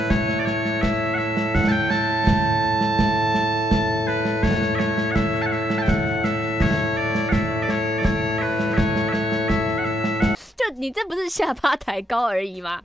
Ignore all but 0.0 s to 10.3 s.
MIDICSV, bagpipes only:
0, 0, Header, 1, 2, 480
1, 0, Start_track
1, 0, Key_signature, 3, "major"
1, 0, Tempo, 722892
1, 65, Time_signature, 3, 2, 24, 8
1, 6872, End_track
2, 0, Start_track
2, 0, Title_t, "Bagpipes"
2, 0, Program_c, 0, 109
2, 0, Note_on_c, 0, 45, 89
2, 0, Note_on_c, 0, 57, 89
2, 0, Note_on_c, 0, 71, 88
2, 67, Note_off_c, 0, 71, 0
2, 67, Note_on_c, 0, 73, 97
2, 262, Note_off_c, 0, 73, 0
2, 262, Note_on_c, 0, 74, 74
2, 304, Note_off_c, 0, 74, 0
2, 304, Note_on_c, 0, 73, 96
2, 540, Note_off_c, 0, 73, 0
2, 540, Note_on_c, 0, 76, 97
2, 755, Note_off_c, 0, 76, 0
2, 755, Note_on_c, 0, 78, 100
2, 782, Note_off_c, 0, 78, 0
2, 782, Note_on_c, 0, 76, 100
2, 1025, Note_off_c, 0, 76, 0
2, 1025, Note_on_c, 0, 78, 98
2, 1117, Note_off_c, 0, 78, 0
2, 1117, Note_on_c, 0, 81, 109
2, 1139, Note_off_c, 0, 81, 0
2, 1139, Note_on_c, 0, 79, 109
2, 1262, Note_off_c, 0, 79, 0
2, 1262, Note_on_c, 0, 81, 104
2, 2705, Note_off_c, 0, 81, 0
2, 2705, Note_on_c, 0, 71, 75
2, 2940, Note_off_c, 0, 71, 0
2, 2940, Note_on_c, 0, 73, 93
2, 3155, Note_off_c, 0, 73, 0
2, 3155, Note_on_c, 0, 76, 85
2, 3180, Note_off_c, 0, 76, 0
2, 3180, Note_on_c, 0, 73, 85
2, 3394, Note_off_c, 0, 73, 0
2, 3394, Note_on_c, 0, 78, 92
2, 3422, Note_off_c, 0, 78, 0
2, 3422, Note_on_c, 0, 76, 92
2, 3597, Note_off_c, 0, 76, 0
2, 3597, Note_on_c, 0, 81, 73
2, 3625, Note_off_c, 0, 81, 0
2, 3625, Note_on_c, 0, 78, 73
2, 3666, Note_off_c, 0, 78, 0
2, 3666, Note_on_c, 0, 76, 100
2, 3839, Note_off_c, 0, 76, 0
2, 3839, Note_on_c, 0, 81, 64
2, 3864, Note_off_c, 0, 81, 0
2, 3864, Note_on_c, 0, 79, 64
2, 3907, Note_off_c, 0, 79, 0
2, 3907, Note_on_c, 0, 78, 84
2, 4144, Note_off_c, 0, 78, 0
2, 4144, Note_on_c, 0, 76, 103
2, 4395, Note_off_c, 0, 76, 0
2, 4395, Note_on_c, 0, 73, 93
2, 4629, Note_off_c, 0, 73, 0
2, 4629, Note_on_c, 0, 74, 77
2, 4839, Note_off_c, 0, 74, 0
2, 4839, Note_on_c, 0, 78, 90
2, 4862, Note_off_c, 0, 78, 0
2, 4862, Note_on_c, 0, 76, 90
2, 5062, Note_off_c, 0, 76, 0
2, 5062, Note_on_c, 0, 74, 69
2, 5116, Note_off_c, 0, 74, 0
2, 5116, Note_on_c, 0, 73, 94
2, 5303, Note_off_c, 0, 73, 0
2, 5303, Note_on_c, 0, 74, 66
2, 5347, Note_off_c, 0, 74, 0
2, 5347, Note_on_c, 0, 73, 91
2, 5567, Note_off_c, 0, 73, 0
2, 5567, Note_on_c, 0, 76, 83
2, 5589, Note_off_c, 0, 76, 0
2, 5589, Note_on_c, 0, 71, 83
2, 5801, Note_off_c, 0, 71, 0
2, 5801, Note_on_c, 0, 76, 88
2, 5823, Note_off_c, 0, 76, 0
2, 5823, Note_on_c, 0, 73, 88
2, 6034, Note_off_c, 0, 73, 0
2, 6034, Note_on_c, 0, 76, 87
2, 6060, Note_off_c, 0, 76, 0
2, 6060, Note_on_c, 0, 73, 87
2, 6297, Note_off_c, 0, 73, 0
2, 6297, Note_on_c, 0, 76, 95
2, 6492, Note_off_c, 0, 76, 0
2, 6492, Note_on_c, 0, 78, 78
2, 6537, Note_off_c, 0, 78, 0
2, 6537, Note_on_c, 0, 76, 102
2, 6773, Note_off_c, 0, 76, 0
2, 6773, Note_on_c, 0, 78, 91
2, 6872, Note_off_c, 0, 45, 0
2, 6872, Note_off_c, 0, 57, 0
2, 6872, Note_off_c, 0, 78, 0
2, 6872, End_track
0, 0, End_of_file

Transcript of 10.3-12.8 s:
就你这不是下巴抬高而已吗？